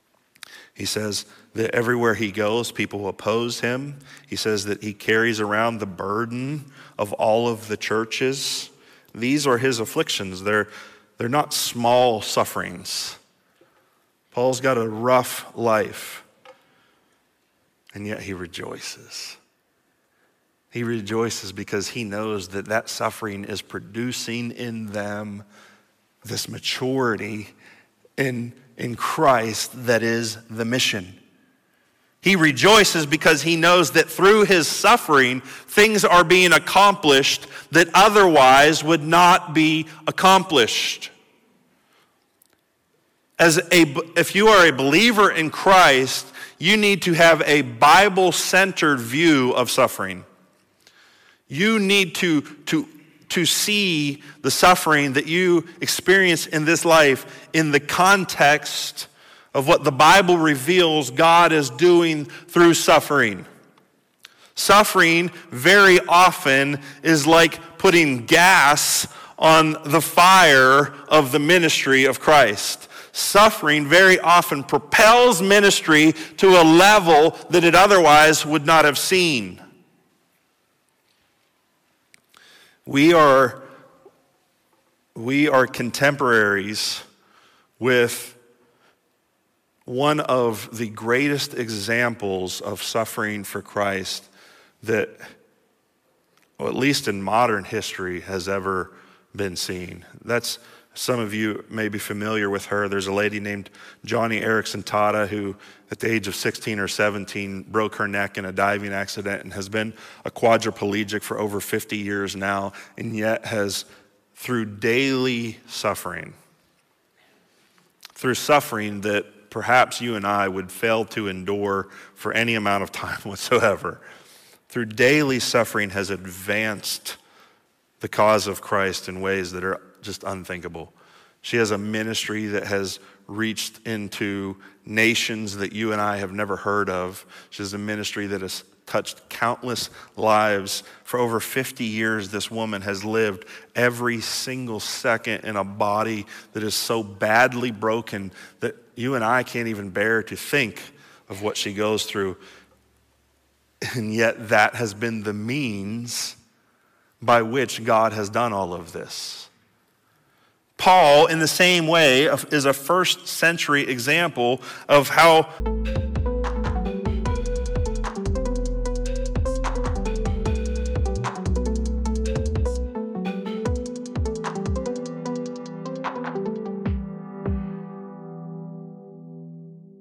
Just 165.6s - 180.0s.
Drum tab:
CC |----------------|----------------|----------------|----------------|
HH |----------------|xxxxx-xxxxxxxxx-|xxxxx-oxxxxxxxx-|xxxxx-xxxxxxxxx-|
CP |--------x-x-----|--------x-------|--------x-x-----|--------x-------|
SD |----------------|----------------|----------------|----------------|
BD |---o-o----o---o-|o----o----o-----|-----o----o---o-|o----o----o-----|

CC |----------------|----------------|----------------|------x---------|
HH |xxxxx-ox--------|xxxxx-xxxxxxxxx-|xxxxx-xxxxxxxxx-|----------------|
CP |----------------|--------x-------|--------x-x-----|----------------|
SD |----------------|----------------|----------------|o---------------|
BD |---o-o----------|o----o----o-----|----------------|o-----o---------|

CC |----------------|
HH |----------------|
CP |----------------|
SD |----------------|
BD |----------------|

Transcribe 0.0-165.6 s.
He says that everywhere he goes, people oppose him. He says that he carries around the burden of all of the churches. These are his afflictions. They're, they're not small sufferings. Paul's got a rough life, and yet he rejoices. He rejoices because he knows that that suffering is producing in them this maturity in, in Christ that is the mission. He rejoices because he knows that through his suffering, things are being accomplished that otherwise would not be accomplished. As a, if you are a believer in Christ, you need to have a Bible centered view of suffering. You need to, to to see the suffering that you experience in this life in the context of what the Bible reveals God is doing through suffering. Suffering very often is like putting gas on the fire of the ministry of Christ. Suffering very often propels ministry to a level that it otherwise would not have seen. We are, we are contemporaries with one of the greatest examples of suffering for Christ that, well, at least in modern history, has ever been seen. That's some of you may be familiar with her. There's a lady named Joni Eareckson Tada who, at the age of 16 or 17, broke her neck in a diving accident and has been a quadriplegic for over 50 years now, and yet has, through daily suffering, through suffering that perhaps you and I would fail to endure for any amount of time whatsoever, through daily suffering has advanced the cause of Christ in ways that are just unthinkable. She has a ministry that has reached into nations that you and I have never heard of. She has a ministry that has touched countless lives. For over 50 years, this woman has lived every single second in a body that is so badly broken that you and I can't even bear to think of what she goes through. And yet, that has been the means by which God has done all of this. Paul, in the same way, is a first century example of how,